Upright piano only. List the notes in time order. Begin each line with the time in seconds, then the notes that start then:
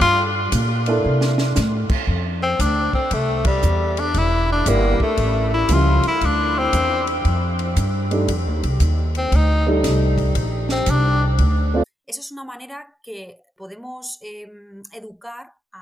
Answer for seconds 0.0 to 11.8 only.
0.87 A#3 D4 E4 A4
4.67 G3 A#3 D4 E4
5.70 F3 G3 C#4 E4
8.11 G3 A3 D4 D#4
9.67 G3 A3 D4 D#4
11.73 A3 C4 D4 F4